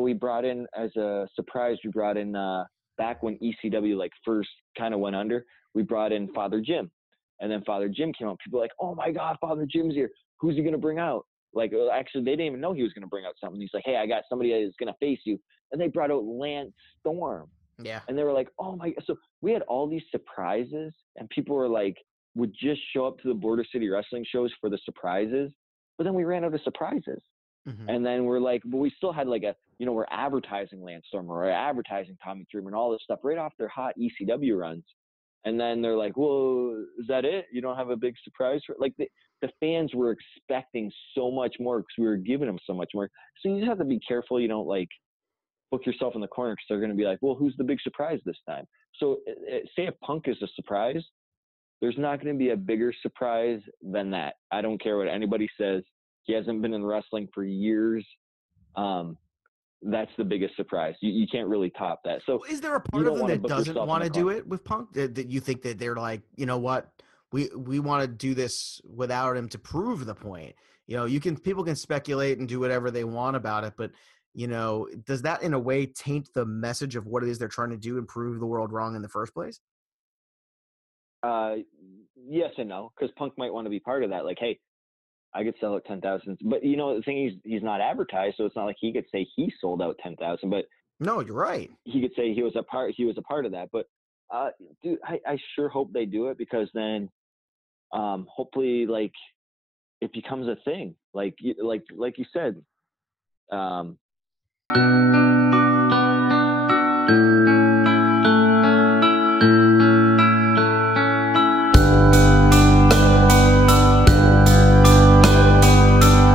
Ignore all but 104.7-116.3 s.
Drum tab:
HH |------|------|------|xxxxxx|
SD |------|------|------|---r--|
BD |------|------|------|o-----|

HH |xxxxxx|
SD |---r--|
BD |o-----|